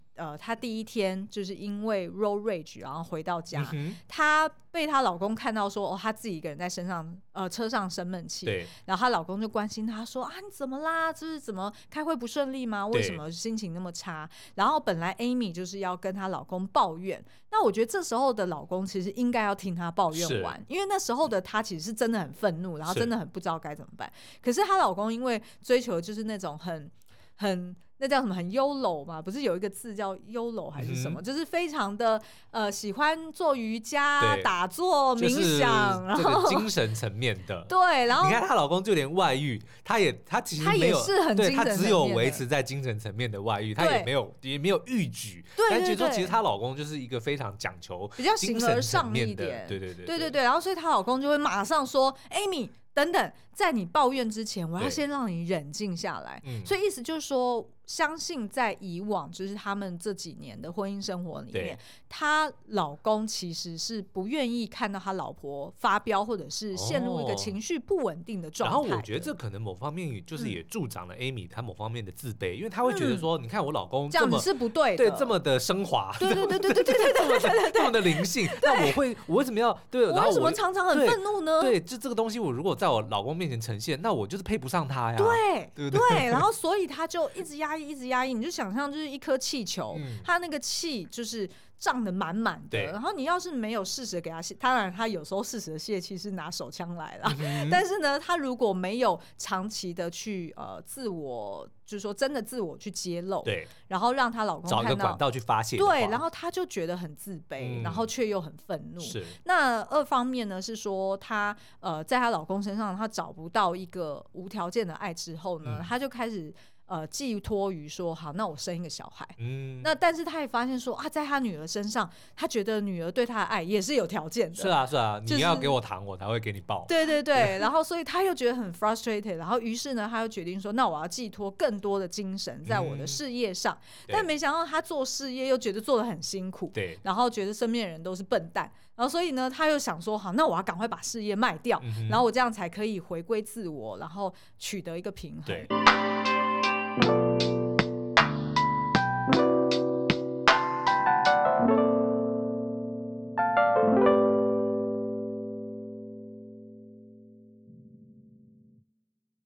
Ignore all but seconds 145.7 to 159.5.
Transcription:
Already playing: A1 A2 A3 C4 D4 G4 C5 D5 B5 C6
145.86 G4, clap, closed hi-hat
146.25 C5, closed hi-hat
146.63 G4, closed hi-hat
146.97 B2 B3
147.02 B1 F4, kick, closed hi-hat
147.06 A4 D5
147.40 closed hi-hat
147.79 kick, closed hi-hat
148.18 D2, clap, closed hi-hat
148.56 B5, closed hi-hat
148.95 B1 G5, kick, closed hi-hat
149.27 C3 C4
149.32 E4 F#4, kick, closed hi-hat
149.37 B4 D5
149.71 closed hi-hat
150.09 kick, closed hi-hat
150.48 A5 C6, clap, closed hi-hat
150.86 G5 B5, closed hi-hat
151.06 F#5 A5
151.25 D5 F#5, closed hi-hat
151.45 C5 E5
151.59 A#2 A#3
151.65 C4 A4
151.71 C#5
151.78 D5
153.38 F5 A5
153.57 D5 F5
153.76 A4 C5
153.83 A2
153.87 A3
153.92 C4
153.97 G4
154.01 B4
154.06 D5

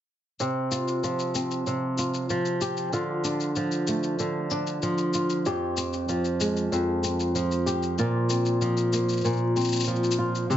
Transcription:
0.40 C3 G4, shaker
0.71 F4, shaker
0.88 shaker
1.03 F3, shaker
1.20 shaker
1.35 C4, shaker
1.51 shaker
1.67 C3, shaker
1.98 F4, shaker
2.14 shaker
2.30 F3, shaker
2.45 shaker
2.61 G4, shaker
2.77 shaker
2.93 D3 F4, shaker
3.24 D4, shaker
3.40 shaker
3.56 F3, shaker
3.72 shaker
3.87 A3, shaker
4.03 shaker
4.19 D3, shaker
4.51 D4, shaker
4.67 shaker
4.83 F3, shaker
4.98 shaker
5.14 F4, shaker
5.30 shaker
5.46 F2 G4, shaker
5.77 C4, shaker
5.93 shaker
6.09 F3, shaker
6.25 shaker
6.40 G#3, shaker
6.57 shaker
6.72 F2, shaker
7.03 C4, shaker
7.20 shaker
7.35 F3, shaker
7.52 shaker
7.66 G4, shaker
7.83 shaker
7.98 A#2 F4, shaker
8.30 C4, shaker
8.46 shaker
8.61 F3, shaker
8.77 shaker
8.93 A#3, shaker
9.09 shaker
9.13 shaker
9.17 shaker
9.21 A#2, shaker
9.25 shaker
9.29 shaker
9.33 shaker
9.37 shaker
9.56 C4, shaker
9.61 shaker
9.65 shaker
9.68 shaker
9.72 shaker
9.76 shaker
9.80 shaker
9.84 F3, shaker
9.88 shaker
9.96 shaker
10.04 shaker
10.11 shaker
10.19 F4
10.35 shaker
10.50 C3 G4, shaker

